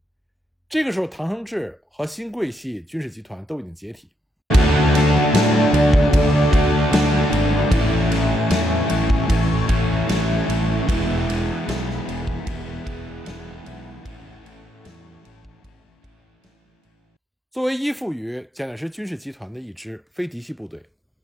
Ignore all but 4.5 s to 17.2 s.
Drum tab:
RD |x-x-x-x-x-x-x-x-|x-x-x-x-x-x-x-x-|x-x-x-x-x-x-x-x-|x-x-x-x-x-x-x-x-|
SD |--o-o-------o---|--o-o-------o---|--o-oo------o---|----o-------o---|
BD |o------oo-o-----|o------oo-o-----|o------oo-o-----|o------oo-o-----|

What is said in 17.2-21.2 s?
作为依附于蒋介石军事集团的一支非嫡系部队，